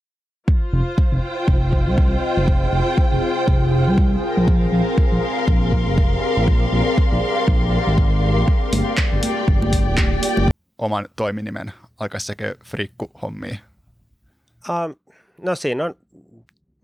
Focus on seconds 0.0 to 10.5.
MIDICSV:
0, 0, Header, 1, 5, 480
1, 0, Start_track
1, 0, Tempo, 500000
1, 459, Time_signature, 4, 2, 24, 8
1, 10090, End_track
2, 0, Start_track
2, 0, Title_t, "String section"
2, 0, Program_c, 0, 48
2, 459, Note_on_c, 0, 65, 74
2, 522, Note_on_c, 0, 72, 70
2, 1125, Note_on_c, 0, 79, 75
2, 4060, Note_on_c, 0, 70, 82
2, 4344, Note_on_c, 0, 77, 80
2, 4656, Note_on_c, 0, 84, 64
2, 4945, Note_off_c, 0, 79, 0
2, 5076, Note_off_c, 0, 65, 0
2, 5499, Note_off_c, 0, 72, 0
2, 8140, Note_on_c, 0, 67, 81
2, 8474, Note_on_c, 0, 74, 82
2, 8744, Note_on_c, 0, 79, 82
2, 9279, Note_off_c, 0, 70, 0
2, 9294, Note_off_c, 0, 77, 0
2, 9330, Note_off_c, 0, 84, 0
2, 10090, Note_off_c, 0, 67, 0
2, 10090, Note_off_c, 0, 74, 0
2, 10090, Note_off_c, 0, 79, 0
2, 10090, End_track
3, 0, Start_track
3, 0, Title_t, "Ambient pad"
3, 0, Program_c, 1, 92
3, 459, Note_on_c, 1, 68, 74
3, 459, Note_on_c, 1, 75, 90
3, 460, Note_on_c, 1, 60, 80
3, 460, Note_on_c, 1, 65, 73
3, 2360, Note_off_c, 1, 75, 0
3, 2379, Note_on_c, 1, 77, 90
3, 4023, Note_off_c, 1, 60, 0
3, 4023, Note_off_c, 1, 65, 0
3, 4042, Note_off_c, 1, 77, 0
3, 4058, Note_on_c, 1, 60, 81
3, 4058, Note_on_c, 1, 67, 74
3, 4058, Note_on_c, 1, 74, 92
3, 8100, Note_off_c, 1, 60, 0
3, 8101, Note_off_c, 1, 68, 0
3, 8138, Note_on_c, 1, 58, 82
3, 8139, Note_on_c, 1, 65, 73
3, 10020, Note_off_c, 1, 74, 0
3, 10090, Note_off_c, 1, 58, 0
3, 10090, Note_off_c, 1, 65, 0
3, 10090, Note_off_c, 1, 67, 0
3, 10090, End_track
4, 0, Start_track
4, 0, Title_t, "Analog synth bass"
4, 0, Program_c, 2, 38
4, 698, Note_on_c, 2, 29, 97
4, 784, Note_off_c, 2, 29, 0
4, 1078, Note_on_c, 2, 29, 86
4, 1140, Note_off_c, 2, 29, 0
4, 1418, Note_on_c, 2, 29, 83
4, 1798, Note_on_c, 2, 36, 97
4, 1813, Note_off_c, 2, 29, 0
4, 2077, Note_off_c, 2, 36, 0
4, 2278, Note_on_c, 2, 29, 97
4, 2556, Note_off_c, 2, 29, 0
4, 2617, Note_on_c, 2, 29, 96
4, 2704, Note_off_c, 2, 29, 0
4, 2997, Note_on_c, 2, 29, 84
4, 3059, Note_off_c, 2, 29, 0
4, 3338, Note_on_c, 2, 29, 80
4, 3716, Note_on_c, 2, 36, 98
4, 3731, Note_off_c, 2, 29, 0
4, 3996, Note_off_c, 2, 36, 0
4, 4197, Note_on_c, 2, 34, 99
4, 4476, Note_off_c, 2, 34, 0
4, 4536, Note_on_c, 2, 34, 99
4, 4623, Note_off_c, 2, 34, 0
4, 4917, Note_on_c, 2, 34, 85
4, 4979, Note_off_c, 2, 34, 0
4, 5258, Note_on_c, 2, 34, 83
4, 5636, Note_on_c, 2, 29, 97
4, 5650, Note_off_c, 2, 34, 0
4, 5915, Note_off_c, 2, 29, 0
4, 6116, Note_on_c, 2, 34, 94
4, 6396, Note_off_c, 2, 34, 0
4, 6456, Note_on_c, 2, 34, 95
4, 6543, Note_off_c, 2, 34, 0
4, 6836, Note_on_c, 2, 34, 87
4, 6899, Note_off_c, 2, 34, 0
4, 7178, Note_on_c, 2, 34, 81
4, 7472, Note_off_c, 2, 34, 0
4, 7557, Note_on_c, 2, 32, 90
4, 8038, Note_on_c, 2, 34, 93
4, 8052, Note_off_c, 2, 32, 0
4, 8100, Note_off_c, 2, 34, 0
4, 8378, Note_on_c, 2, 31, 97
4, 8464, Note_off_c, 2, 31, 0
4, 8758, Note_on_c, 2, 31, 84
4, 8820, Note_off_c, 2, 31, 0
4, 9099, Note_on_c, 2, 31, 82
4, 9477, Note_on_c, 2, 26, 97
4, 9492, Note_off_c, 2, 31, 0
4, 9756, Note_off_c, 2, 26, 0
4, 9958, Note_on_c, 2, 31, 98
4, 10090, Note_off_c, 2, 31, 0
4, 10090, End_track
5, 0, Start_track
5, 0, Title_t, "Drums"
5, 459, Note_on_c, 9, 36, 112
5, 555, Note_off_c, 9, 36, 0
5, 939, Note_on_c, 9, 36, 110
5, 1035, Note_off_c, 9, 36, 0
5, 1419, Note_on_c, 9, 36, 113
5, 1515, Note_off_c, 9, 36, 0
5, 1659, Note_on_c, 9, 36, 57
5, 1755, Note_off_c, 9, 36, 0
5, 1899, Note_on_c, 9, 36, 113
5, 1995, Note_off_c, 9, 36, 0
5, 2379, Note_on_c, 9, 36, 116
5, 2475, Note_off_c, 9, 36, 0
5, 2858, Note_on_c, 9, 36, 121
5, 2954, Note_off_c, 9, 36, 0
5, 3338, Note_on_c, 9, 36, 119
5, 3434, Note_off_c, 9, 36, 0
5, 3818, Note_on_c, 9, 36, 121
5, 3914, Note_off_c, 9, 36, 0
5, 4298, Note_on_c, 9, 36, 122
5, 4394, Note_off_c, 9, 36, 0
5, 4778, Note_on_c, 9, 36, 116
5, 4874, Note_off_c, 9, 36, 0
5, 5258, Note_on_c, 9, 36, 121
5, 5354, Note_off_c, 9, 36, 0
5, 5498, Note_on_c, 9, 36, 60
5, 5594, Note_off_c, 9, 36, 0
5, 5738, Note_on_c, 9, 36, 121
5, 5834, Note_off_c, 9, 36, 0
5, 6218, Note_on_c, 9, 36, 121
5, 6314, Note_off_c, 9, 36, 0
5, 6698, Note_on_c, 9, 36, 117
5, 6794, Note_off_c, 9, 36, 0
5, 7178, Note_on_c, 9, 36, 118
5, 7274, Note_off_c, 9, 36, 0
5, 7658, Note_on_c, 9, 36, 119
5, 7754, Note_off_c, 9, 36, 0
5, 8138, Note_on_c, 9, 36, 116
5, 8234, Note_off_c, 9, 36, 0
5, 8378, Note_on_c, 9, 46, 103
5, 8380, Note_on_c, 9, 63, 83
5, 8474, Note_off_c, 9, 46, 0
5, 8476, Note_off_c, 9, 63, 0
5, 8614, Note_on_c, 9, 39, 105
5, 8619, Note_on_c, 9, 36, 118
5, 8710, Note_off_c, 9, 39, 0
5, 8715, Note_off_c, 9, 36, 0
5, 8858, Note_on_c, 9, 46, 102
5, 8862, Note_on_c, 9, 63, 61
5, 8954, Note_off_c, 9, 46, 0
5, 8958, Note_off_c, 9, 63, 0
5, 9099, Note_on_c, 9, 36, 116
5, 9195, Note_off_c, 9, 36, 0
5, 9239, Note_on_c, 9, 63, 93
5, 9335, Note_off_c, 9, 63, 0
5, 9338, Note_on_c, 9, 46, 102
5, 9339, Note_on_c, 9, 36, 58
5, 9434, Note_off_c, 9, 46, 0
5, 9435, Note_off_c, 9, 36, 0
5, 9576, Note_on_c, 9, 39, 105
5, 9579, Note_on_c, 9, 36, 116
5, 9581, Note_on_c, 9, 63, 68
5, 9672, Note_off_c, 9, 39, 0
5, 9675, Note_off_c, 9, 36, 0
5, 9677, Note_off_c, 9, 63, 0
5, 9819, Note_on_c, 9, 46, 104
5, 9915, Note_off_c, 9, 46, 0
5, 9957, Note_on_c, 9, 63, 83
5, 10053, Note_off_c, 9, 63, 0
5, 10059, Note_on_c, 9, 36, 109
5, 10090, Note_off_c, 9, 36, 0
5, 10090, End_track
0, 0, End_of_file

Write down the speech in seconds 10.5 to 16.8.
oman toiminimen, alkaisi tekemään frikku-hommia? Um, no siinä on